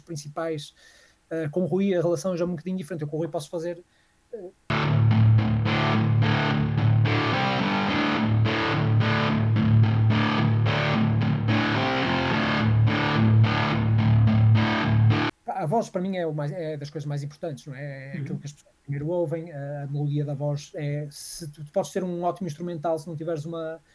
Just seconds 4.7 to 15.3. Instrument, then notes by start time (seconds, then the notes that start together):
distorted electric guitar
Already playing: D2 A2 D3
4.83 D2 A2
5.11 D2 A2
5.38 D2 A2
5.65 D2 A2 D3
5.94 D2 A2
6.22 D2 A2 D3
6.50 D2 A2
6.78 D2 A2
7.05 D2 A2 D3
7.32 C3 G3 C4
7.59 G2 D3 G3
7.88 D2 A2 D3
8.17 D2 A2
8.45 D2 A2 D3
8.74 D2 A2
9.00 D2 A2 D3
9.28 D2 A2
9.56 D2 A2
9.83 D2 A2
10.11 D2 A2 D3
10.39 D2 A2
10.66 D2 A2 D3
10.94 D2 A2
11.21 D2 A2
11.48 D2 A2 D3
11.75 C3 G3 C4
12.03 F2 C3 F3
12.31 D2 A2 D3
12.60 D2 A2
12.87 D2 A2 D3
13.16 D2 A2
13.44 D2 A2 D3
13.71 D2 A2
13.99 D2 A2
14.27 D2 A2
14.55 D2 A2 D3
14.84 D2 A2
15.10 D2 A2 D3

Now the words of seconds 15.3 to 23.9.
a voz para mim é, mais, é das coisas mais importantes, não é? É uhum. aquilo que as pessoas primeiro ouvem, a melodia da voz é. Se tu, tu, podes ter um ótimo instrumental, se não tiveres uma,